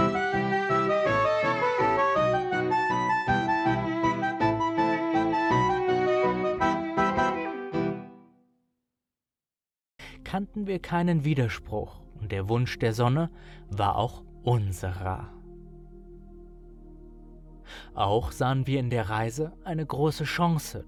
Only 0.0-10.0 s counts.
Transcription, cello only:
0, 0, Header, 1, 2, 480
1, 0, Start_track
1, 0, Key_signature, 1, "minor"
1, 0, Tempo, 369914
1, 1379, Time_signature, 3, 2, 24, 8
1, 12964, End_track
2, 0, Start_track
2, 0, Title_t, "Cello"
2, 0, Program_c, 0, 42
2, 0, Note_on_c, 0, 67, 121
2, 1379, Note_on_c, 0, 69, 123
2, 1399, Note_off_c, 0, 67, 0
2, 2315, Note_on_c, 0, 67, 106
2, 2335, Note_off_c, 0, 69, 0
2, 2792, Note_on_c, 0, 66, 108
2, 2811, Note_off_c, 0, 67, 0
2, 4010, Note_off_c, 0, 66, 0
2, 4256, Note_on_c, 0, 64, 108
2, 5661, Note_off_c, 0, 64, 0
2, 5702, Note_on_c, 0, 64, 107
2, 7143, Note_on_c, 0, 66, 117
2, 7162, Note_off_c, 0, 64, 0
2, 8570, Note_off_c, 0, 66, 0
2, 8581, Note_on_c, 0, 64, 98
2, 9043, Note_on_c, 0, 67, 89
2, 9063, Note_off_c, 0, 64, 0
2, 9279, Note_on_c, 0, 66, 93
2, 9298, Note_off_c, 0, 67, 0
2, 9532, Note_on_c, 0, 64, 83
2, 9551, Note_off_c, 0, 66, 0
2, 9786, Note_on_c, 0, 59, 69
2, 9805, Note_off_c, 0, 64, 0
2, 10009, Note_off_c, 0, 59, 0
2, 10017, Note_on_c, 0, 59, 74
2, 10248, Note_off_c, 0, 59, 0
2, 12964, End_track
0, 0, End_of_file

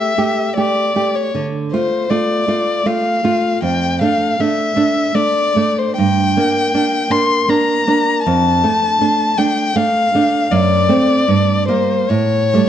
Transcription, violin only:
0, 0, Header, 1, 2, 480
1, 0, Start_track
1, 0, Key_signature, -1, "minor"
1, 0, Tempo, 768246
1, 833, Time_signature, 3, 2, 24, 8
1, 3219, Tempo, 825309
1, 3699, Tempo, 757576
1, 7059, Tempo, 818554
1, 7539, Tempo, 882353
1, 7855, End_track
2, 0, Start_track
2, 0, Title_t, "Violin"
2, 0, Program_c, 0, 40
2, 0, Note_on_c, 0, 76, 43
2, 338, Note_off_c, 0, 76, 0
2, 356, Note_on_c, 0, 74, 39
2, 720, Note_on_c, 0, 73, 32
2, 729, Note_off_c, 0, 74, 0
2, 837, Note_off_c, 0, 73, 0
2, 1079, Note_on_c, 0, 72, 37
2, 1309, Note_on_c, 0, 74, 35
2, 1319, Note_off_c, 0, 72, 0
2, 1787, Note_on_c, 0, 77, 46
2, 1796, Note_off_c, 0, 74, 0
2, 2266, Note_off_c, 0, 77, 0
2, 2269, Note_on_c, 0, 79, 40
2, 2505, Note_off_c, 0, 79, 0
2, 2510, Note_on_c, 0, 77, 40
2, 2750, Note_on_c, 0, 76, 45
2, 2759, Note_off_c, 0, 77, 0
2, 3217, Note_on_c, 0, 74, 48
2, 3226, Note_off_c, 0, 76, 0
2, 3586, Note_on_c, 0, 72, 37
2, 3595, Note_off_c, 0, 74, 0
2, 3697, Note_off_c, 0, 72, 0
2, 3700, Note_on_c, 0, 79, 52
2, 4418, Note_on_c, 0, 84, 51
2, 4427, Note_off_c, 0, 79, 0
2, 4660, Note_on_c, 0, 82, 46
2, 4669, Note_off_c, 0, 84, 0
2, 5135, Note_off_c, 0, 82, 0
2, 5139, Note_on_c, 0, 81, 52
2, 5851, Note_on_c, 0, 79, 46
2, 5861, Note_off_c, 0, 81, 0
2, 6095, Note_on_c, 0, 77, 54
2, 6104, Note_off_c, 0, 79, 0
2, 6569, Note_on_c, 0, 74, 51
2, 6578, Note_off_c, 0, 77, 0
2, 7290, Note_off_c, 0, 74, 0
2, 7293, Note_on_c, 0, 72, 42
2, 7534, Note_on_c, 0, 73, 50
2, 7542, Note_off_c, 0, 72, 0
2, 7855, Note_off_c, 0, 73, 0
2, 7855, End_track
0, 0, End_of_file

